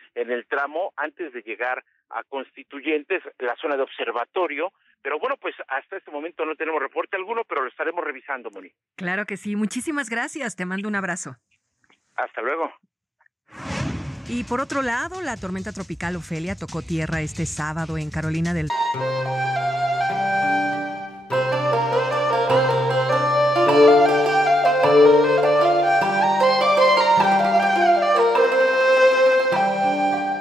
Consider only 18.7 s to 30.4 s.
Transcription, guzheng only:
18.94 C3
20.09 G3
20.42 D4
20.73 G4
21.30 C3
22.49 C3
23.66 D3
24.83 D3
26.01 G3
27.17 G3
29.52 G3
29.83 D4
30.12 G4

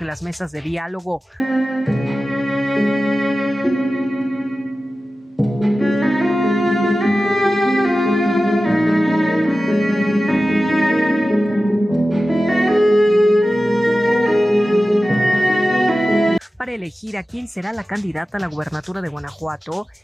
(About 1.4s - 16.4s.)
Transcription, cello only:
Already playing: C4
1.86 C#4
5.81 C#4
6.02 D#4
6.22 F4
7.02 G4
7.84 F4
8.65 D#4
9.49 C#4
10.28 D#4
12.29 E4
12.49 F#4
12.67 G#4
13.46 A#4
14.26 G#4
15.08 F#4
15.89 E4

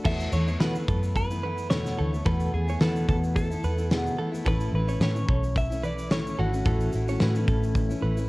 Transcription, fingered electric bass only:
0.05 E2
0.33 E2
0.60 E3
0.88 F#2
1.99 D2
2.26 E2
2.54 E2
2.81 E3
3.09 E2
3.64 E2
4.46 A1
4.72 A1
5.00 A2
5.29 B1
6.39 G#1
6.66 A1
6.94 A1
7.22 A2
7.48 A1
8.03 A1

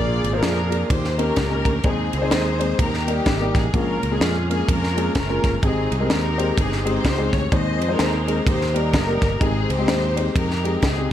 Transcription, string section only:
Already playing: F4 G#4 D5
0.33 D4 F4 A#4
0.90 G4 C5
1.19 C#4 G4 A#4
1.85 C4 D#4 G#4
2.14 D#4 G#4 C5
2.80 D#4 G4 A#4
3.08 A#3 D#4 G4
3.57 G#4
3.74 C#4 F4 A#4
4.13 C#4 F4 G#4
4.51 G#4
4.69 C#4 F4 A#4
5.16 C#4 F4 A#4
5.64 C4 D#4 G#4
6.11 D#4 G4 A#4
6.59 C4 D#4 G#4
6.87 D#4 G4 C5
7.34 C#5
7.53 G#4 C5 D#5
7.91 D#4 A#4
8.47 D#4 G4 C5
8.76 D#4 G4 A#4
9.42 C4 D#4 G#4
9.70 D#4 G4 C5
10.36 D#4 G4 A#4
10.84 C4 D#4 G#4

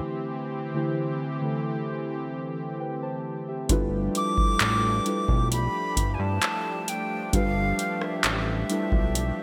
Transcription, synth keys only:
Already playing: D3 A3 E4 G4 C5
0.74 D3 A3 E4 G4 C5
1.42 D3 A3 E4 G4 A4
2.80 B4 G5
3.02 C5 A5
3.48 G4 E5
3.69 G3 D4 E4 F4 A4 B4
5.05 G3 D4 E4 F4 A4 B4
7.33 G3 D4 F4 G4 A4 B4
8.69 G3 D4 E4 F4 A4 B4

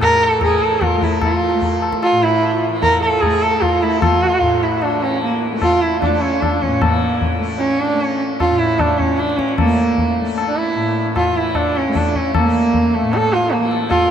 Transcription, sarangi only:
0.02 A#4
0.24 A4
0.44 G#4
0.63 A4
0.83 F4
1.03 E4
1.23 F4
2.03 F4
2.23 E4
2.82 A#4
3.02 A4
3.21 G#4
3.42 A4
3.62 F4
3.82 E4
4.02 F4
4.62 E4
4.83 D4
5.03 C#4
5.23 A#3
5.63 F4
5.81 E4
6.02 D4
6.21 C#4
6.41 D4
6.62 C#4
6.81 A#3
7.58 C#4
7.80 D4
8.03 C#4
8.40 F4
8.58 E4
8.80 D4
8.98 C#4
9.19 D4
9.37 C#4
9.59 A#3
10.48 D4
10.56 E4
11.16 F4
11.37 E4
11.56 D4
11.78 C#4
11.97 D4
12.16 C#4
12.36 A#3
12.94 A3
13.14 A4
13.33 F4
13.51 A#3
13.89 F4

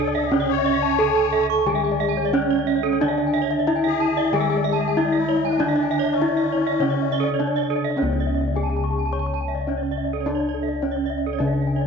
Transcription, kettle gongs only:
Already playing: C#2
0.32 C#4
0.99 D4
1.66 D3
2.33 D4
3.00 D4
3.68 D4
4.32 D3
4.97 D4
5.59 D4
6.20 D4
6.80 C#3
7.40 D4
7.97 C#4
8.02 C#2
8.54 D4
9.69 D4
10.26 D4
10.83 D4
11.40 C#3

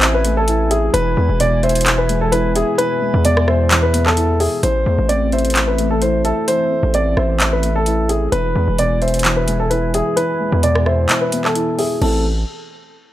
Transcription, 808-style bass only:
Already playing: A1
0.94 E1
1.17 E2
1.29 E1
3.14 E2
4.63 A1
4.86 E2
4.98 A1
6.83 A1
7.17 A1
8.32 E1
8.56 E2
8.68 E1
10.52 E2
12.02 A1

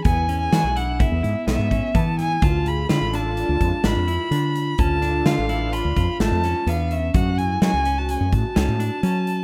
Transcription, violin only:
0.04 G#5
0.40 G#5
0.77 F#5
1.00 E5
1.47 E5
1.95 A5
2.19 G#5
2.44 A5
2.67 B5
2.91 B5
3.15 A5
3.85 B5
4.79 A5
5.26 F5
5.73 B5
6.22 A5
6.69 F5
6.91 E5
7.16 F#5
7.38 G#5
7.62 G#5
7.98 A5
8.10 G#5
8.34 A5

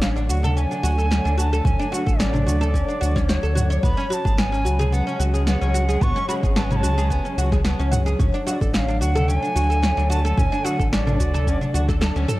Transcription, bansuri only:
0.03 F5
0.30 F#5
0.57 G#5
1.39 A5
1.66 G#5
1.93 F#5
2.19 D5
3.28 C#5
3.83 B5
4.10 A5 B5
4.39 G#5
4.92 F#5
5.48 F#5
6.02 C#6
6.29 B5
6.56 A5
6.64 G#5
6.71 B5
6.76 A5
7.12 G#5
8.48 F5
8.53 D5
8.74 F5
9.01 F#5
9.29 G#5
10.11 A5
10.38 G#5
10.65 F#5
10.92 D5

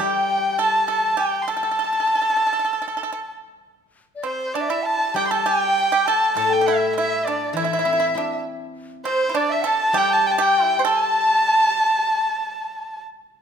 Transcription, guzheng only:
Already playing: E3
0.00 G3
5.14 G3
6.35 A2
7.53 E3
7.85 C4
8.15 E4
9.93 G3

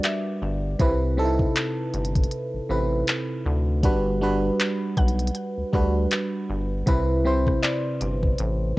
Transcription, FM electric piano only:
Already playing: G3 D4 F#4 A#4 B4 D5
0.79 C3 C4 E4 B4
1.17 C3 C4 D#4 A4
1.25 E4
2.69 C3 C4 E4 B4
3.83 G3 D4 F#4 B4
4.21 G3 D4 F#4 B4
5.73 G3 D4 F#4 B4
6.86 C3 C4 E4 B4
7.25 C3 C4 E4 C5

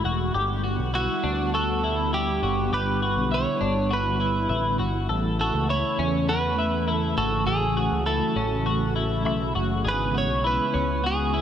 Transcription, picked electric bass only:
0.04 E1
0.34 G1
0.79 B1
1.24 D2
2.43 F#1
2.72 G1
3.17 B1
3.61 G1
4.49 A1
4.79 G1
5.09 A1
5.54 C#2
5.99 E2
7.18 G#1
7.47 A1
7.91 C#2
8.36 A1
9.26 B1
9.55 F#1
9.85 G#1
10.30 B1
10.75 C#2

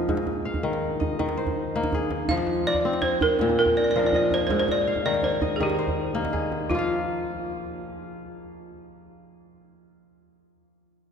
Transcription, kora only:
Already playing: A#2 F3 C4 A#4 D#5 G5
0.09 G#2
0.45 F5
0.63 D#3
1.00 D#5
1.19 D#3
1.37 C5
1.75 A#3 D#4
1.94 G#4
2.31 F3
2.68 D5
2.85 C4
3.22 C5
3.41 A#2
3.60 G5
3.96 F3 A#4
4.14 D#5
4.50 G#2
4.87 F5
5.05 D#3
5.42 D#5
5.61 D#3
5.79 C5
6.15 A#3 D#4
6.33 G#4
6.71 F3
6.75 F4 F5

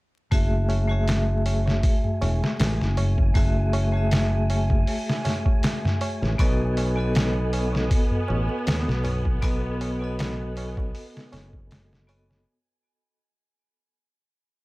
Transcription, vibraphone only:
0.31 A3 F#4 G#4 E5
0.88 A3 F#4 G#4
0.92 E5
3.34 A3 F#4 G#4 E5
3.92 A3 F#4 G#4
3.97 E5
6.38 B3 F#4 A4 D#5
6.96 B3 F#4 A4
7.00 D#5
9.42 B3 F#4 A4 D#5
9.99 B3 F#4 A4
10.04 D#5
12.07 B3 F#4 A4 D#5

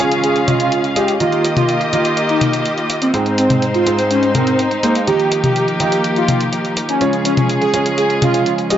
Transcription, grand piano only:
0.00 C#3 G#3 C#4 F4 C#5
0.48 C#3 G#3 C#4 F4 D#5
0.96 G#3 C#4 F4 D#5
1.20 D#3 A#3 F4 G4 D#5
1.93 D#3 A#3 F4 G4 D#5
3.14 G#2 G#3 C4 D#4 C5
3.86 G#2 G#3 C4 D#4 C5
4.35 G#2 G#3 C4 D#4 A#4
4.83 G#3 C4 D#4 C5
5.07 D#3 A#3 F4 G4 D#5
5.80 D#3 A#3 F4 G4 D#5
7.01 C#3 G#3 C#4 F4 C#5
7.74 C#3 G#3 C#4 F4 C#5
8.22 C#3 G#3 C#4 F4 D#5
8.70 G#3 C#4 F4 D#5

